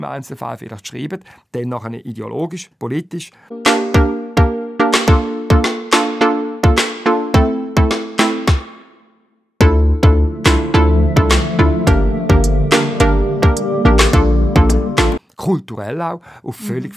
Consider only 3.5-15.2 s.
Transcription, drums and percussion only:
3.66 snare, clap
3.94 kick
4.37 kick
4.94 snare, clap
5.08 kick
5.50 kick
5.64 snare
5.93 snare, clap
6.64 kick
6.78 snare, clap
7.34 kick
7.77 kick
7.91 snare
8.19 snare, clap
8.48 kick, snare
9.61 kick
10.03 kick
10.46 snare, clap
11.17 kick
11.31 snare, clap
11.87 kick, closed hi-hat
12.30 kick
12.44 closed hi-hat
12.72 snare, clap
13.00 closed hi-hat
13.43 kick
13.57 closed hi-hat
13.99 snare, clap
14.13 kick, closed hi-hat
14.56 kick
14.70 closed hi-hat, high bongo
14.98 snare, clap, low bongo
15.12 high bongo

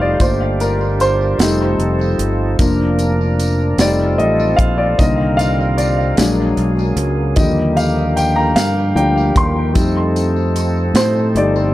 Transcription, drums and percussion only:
0.20 kick, closed hi-hat, tambourine
0.60 closed hi-hat, tambourine
1.00 closed hi-hat, tambourine
1.39 snare, closed hi-hat, tambourine
1.80 closed hi-hat
2.19 closed hi-hat
2.59 kick, closed hi-hat, tambourine
2.99 closed hi-hat, tambourine
3.40 closed hi-hat, tambourine
3.78 snare, closed hi-hat, tambourine
4.19 closed hi-hat
4.59 kick, closed hi-hat
4.99 kick, closed hi-hat, tambourine
5.39 closed hi-hat, tambourine
5.78 closed hi-hat, tambourine
6.17 snare, closed hi-hat, tambourine
6.57 closed hi-hat
6.97 closed hi-hat
7.36 kick, closed hi-hat, tambourine
7.77 closed hi-hat, tambourine
8.17 closed hi-hat, tambourine
8.56 snare, closed hi-hat, tambourine
8.97 closed hi-hat
9.36 kick, closed hi-hat
9.75 kick, closed hi-hat, tambourine
10.16 closed hi-hat, tambourine
10.56 closed hi-hat, tambourine
10.95 snare, closed hi-hat, tambourine
11.36 closed hi-hat

